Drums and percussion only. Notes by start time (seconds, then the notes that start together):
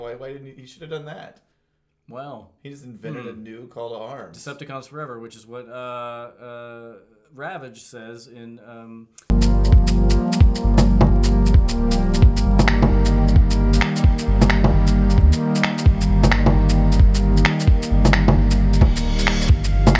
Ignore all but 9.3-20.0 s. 9.42 shaker
9.64 shaker
9.72 kick
9.87 shaker
10.10 shaker
10.32 shaker
10.41 kick
10.55 shaker
10.78 low bongo, shaker
11.01 low bongo
11.23 shaker
11.46 shaker
11.54 kick
11.69 shaker
11.91 shaker
12.14 shaker
12.22 kick
12.37 shaker
12.59 low bongo, shaker
12.68 finger snap
12.82 low bongo
13.05 shaker
13.28 shaker
13.36 kick
13.50 shaker
13.73 shaker
13.81 finger snap
13.96 shaker
14.04 kick
14.19 shaker
14.42 low bongo, shaker
14.50 finger snap
14.64 low bongo
14.87 shaker
15.10 shaker
15.18 kick
15.32 shaker
15.55 shaker
15.63 finger snap
15.78 shaker
15.86 kick
16.01 shaker
16.24 low bongo, shaker
16.32 finger snap
16.46 low bongo
16.69 shaker
16.92 shaker
16.99 kick
17.14 shaker
17.37 shaker
17.45 finger snap
17.60 shaker
17.68 kick
17.83 shaker
18.05 low bongo, shaker
18.13 finger snap
18.28 low bongo
18.51 shaker
18.73 shaker
18.81 kick, low bongo
18.96 shaker
19.19 shaker
19.27 finger snap
19.41 shaker
19.49 kick
19.64 shaker
19.87 low bongo, shaker
19.95 finger snap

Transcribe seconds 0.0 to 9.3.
Why, why didn't he? He should have done that. Well, He just invented a new call to arms. Decepticons Forever, which is what uh, uh, Ravage says in, um,